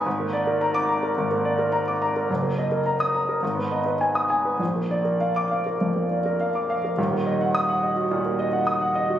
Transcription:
\new Staff \with { instrumentName = "Grand piano" } { \time 4/4 \key ees \minor \tempo 4 = 106 << { r4 r16 d'''8 r2 r16 | r4 r16 ees'''8 r4. ees'''8 r16 | r4 r16 d'''8 r2 r16 | r4 ees'''8 r2 r8 | } \\ { aes,,16 bes16 d''16 bes'16 bes''8 bes''16 bes'16 aes,,16 bes16 d''16 bes'16 bes''16 d'''16 bes''16 bes'16 | ges,,16 bes16 ees''16 bes'16 bes''8 bes''16 bes'16 aes,,16 ces'16 ees''16 ces''16 aes''8 aes''16 ces''16 | bes,,16 bes16 d''16 bes'16 f''8 f''16 bes'16 f,16 bes16 d''16 bes'16 f''16 d'''16 f''16 bes'16 | <ees,, ees,>16 bes16 ees''16 ges''8 ges''16 ees''16 ges'16 bes,16 bes16 ees''16 ges''16 ees'''16 ges''16 ees''16 ges'16 | } >> }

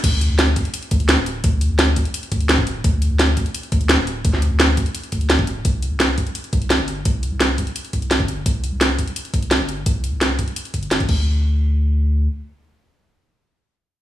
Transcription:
<<
  \new Staff \with { instrumentName = "Sub bass" } { \clef bass \time 4/4 \key c \major \tempo 4 = 171 d,8. d,8. d,16 r8. d,8. d,,8. | d,8. d,8. d,16 r8. d,8. d,,8. | d,8. d,8. d,16 r8. d,8. d,,8. | d,8. d,8. d,16 r8. d,8. d,,8. |
c,8. c,8. c,16 r8. c,8. g,,8. | c,8. c,8. c,16 r8. c,8. g,,8. | c,8. c,8. c,16 r8. c,8. g,,8. | c,8. c,8. c,16 r8. g,,8. g,,16 d,8~ |
d,2. r4 | r1 | }
  \new DrumStaff \with { instrumentName = "Drums" } \drummode { \time 4/4 <cymc hh bd>8 hh8 <hh sn>8 <hh bd>16 hh16 hh16 hh16 <hh bd>16 hh16 <hh sn>8 hh8 | <hh bd>8 hh8 <hh sn>8 <hh bd>16 hh16 hh16 hh16 <hh bd>16 hh16 <hh sn>16 bd16 hh8 | <hh bd>8 hh8 <hh sn>8 <hh bd>16 hh16 hh16 hh16 <hh bd>16 hh16 <hh sn>8 hh8 | <hh bd>16 sn16 hh8 <hh sn>8 <hh bd>16 hh16 hh16 hh16 <hh bd>16 hh16 <hh sn>16 bd16 hh8 |
<hh bd>8 hh8 <hh sn>8 <hh bd>16 hh16 hh16 hh16 <hh bd>16 hh16 <hh sn>8 hh8 | <hh bd>8 hh8 <hh sn>8 <hh bd>16 hh16 hh16 hh16 <hh bd>16 hh16 <hh sn>16 bd16 hh8 | <hh bd>8 hh8 <hh sn>8 <hh bd>16 hh16 hh16 hh16 <hh bd>16 hh16 <hh sn>8 hh8 | <hh bd>8 hh8 <hh sn>8 <hh bd>16 hh16 hh16 hh16 <hh bd>16 hh16 <hh sn>16 <hh bd>16 <cymc bd>8 |
r4 r4 r4 r4 | r4 r4 r4 r4 | }
>>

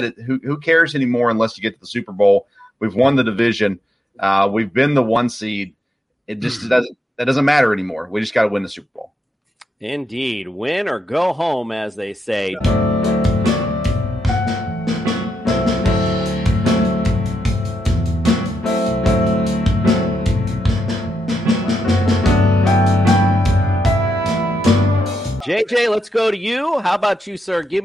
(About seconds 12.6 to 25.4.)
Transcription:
<<
  \new Staff \with { instrumentName = "Grand piano" } { \time 4/4 \key d \mixolydian \tempo 4 = 75 d''4 d''4 fis''4. r8 | r1 | r1 | r8 g''8 g''4 e''4 d''8. r16 | }
  \new Staff \with { instrumentName = "Clean electric guitar" } { \time 4/4 \key d \mixolydian r4 <fis a c' fis'>8 r4. <fis a c' fis'>8 r8 | r4 <fis a c' fis'>8 r4. <fis a c' fis'>8 r8 | r4 <fis a c' fis'>8 r4. <fis a c' fis'>8 r8 | r4 <fis b d' fis'>8 r4. <fis b d' fis'>8 r8 | }
  \new Staff \with { instrumentName = "Grand piano" } { \time 4/4 \key d \mixolydian r1 | r1 | r2. r16 <b e'>16 <c' fis'>16 <e' a'>16~ | <e' a'>16 r2. r8. | }
  \new Staff \with { instrumentName = "Grand piano" } { \time 4/4 \key d \mixolydian <fis a c' e'>8 <fis a c' e'>4. r4. <fis a c' e'>8 | <fis a c' e'>8. r16 <fis a c' e'>4. r4 <fis a c' e'>8 | <fis a c' e'>8. r16 <fis a c' e'>4. r4. | <fis a b d'>8 <fis a b e'>4. r2 | }
  \new Staff \with { instrumentName = "Horn section" } { \time 4/4 \key d \mixolydian r1 | r1 | r1 | r8 <fis b d'>8 <a c' e'>8 <fis b d'>8 <g b e'>4 <g b d'>8. r16 | }
  \new Staff \with { instrumentName = "Fingered electric bass" } { \clef bass \time 4/4 \key d \mixolydian d,4. b,,8 r8 a,,8 r8 c,8 | d,4. c,8 r8 e,8 d,8 r16 c,16 | d,4. b,,8 r8 a,,8 r8 fis,,8 | g,,4. fis,,8 r8 a,,8 g,,8 r16 c,16 | }
  \new DrumStaff \with { instrumentName = "Drums" } \drummode { \time 4/4 <hh bd>8 hh16 <hh bd>16 <hh sn>8 <hh bd>8 <bd sn>16 sn8 sn16 sn8 sn16 sn16 | <cymc bd>16 hh16 hh16 <hh bd>16 <hh sn>16 hh16 <hh bd>16 hh16 <hh bd>16 hh16 <hh bd sn>16 hh16 <hh sn>16 hh16 hho16 hh16 | <hh bd>16 hh16 hh16 <hh bd>16 <hh sn>8 <hh bd>16 hh16 <bd sn>16 sn8 sn16 sn16 sn16 sn16 sn16 | <hh bd>8 hh16 hh16 <hh sn>8 <hh bd>8 <hh bd>8 <hh sn>8 <hh sn>8 hho16 hh16 | }
>>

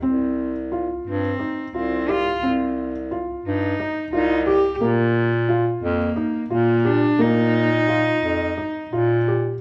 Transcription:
<<
  \new Staff \with { instrumentName = "Felt piano" } { \time 7/8 \key c \minor \tempo 4 = 88 c'4 f'4 ees'8 f'8 g'8 | c'4 f'4 ees'8 f'8 g'8 | bes4 f'4 ees'8 f'8 g'8 | bes4 f'4 ees'8 f'8 g'8 | }
  \new Staff \with { instrumentName = "Cello" } { \time 7/8 \key c \minor r4. c'4 c'8 f'8 | r4. ees'4 ees'8 g'8 | r4. bes4 bes8 d'8 | ees'2. r8 | }
  \new Staff \with { instrumentName = "Bass clarinet" } { \clef bass \time 7/8 \key c \minor c,4. g,8 r8 c,4 | c,4. g,8 r8 c,4 | bes,4. f,8 r8 bes,4 | bes,4. f,8 r8 bes,4 | }
>>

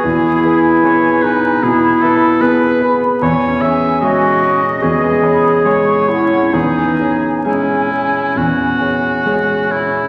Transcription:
<<
  \new Staff \with { instrumentName = "Flute section" } { \time 4/4 \key cis \minor \tempo 4 = 74 gis''2 b''4 b''4 | gis''2 gis''8 b''8 cis'''8 fis''8 | gis''2.~ gis''8 r8 | }
  \new Staff \with { instrumentName = "Oboe" } { \time 4/4 \key cis \minor gis'4 cis''8 b'8 gis'8 a'8 b'8 r8 | cis''8 e''8 dis''2 cis''4 | gis'4 e'4 fis'4. e'8 | }
  \new Staff \with { instrumentName = "Grand piano" } { \time 4/4 \key cis \minor e,8 <gis' b'>8 <b gis' b'>8 <gis' b'>8 b,8 <e' b'>8 <b gis' b'>8 <gis' b'>8 | e,8 <gis' cis''>8 <gis gis' cis''>8 <gis' cis''>8 e,8 <gis' cis''>8 <gis gis' cis''>8 <gis' cis''>8 | e,8 <gis' cis''>8 <gis gis' cis''>8 <gis' cis''>8 e,8 <gis' cis''>8 <gis gis' cis''>8 <gis' cis''>8 | }
  \new Staff \with { instrumentName = "Clarinet" } { \time 4/4 \key cis \minor e'4. dis'8 e'4. r8 | r4 fis'4 gis'4. e'8 | dis'4 cis'2 r4 | }
  \new Staff \with { instrumentName = "Harp" } { \time 4/4 \key cis \minor <e b b' gis''>4 \tuplet 3/2 { b'4 b8~ b8 b8 gis'8 b'8 gis'8 b8 } | \tuplet 3/2 { e8 cis'8 gis'8 cis''8 gis'8 cis'8 e8 gis8 gis'8 cis''8 gis'8 cis'8 } | e4 \tuplet 3/2 { cis''4 cis'8 } e4 \tuplet 3/2 { cis''4 cis'8 } | }
>>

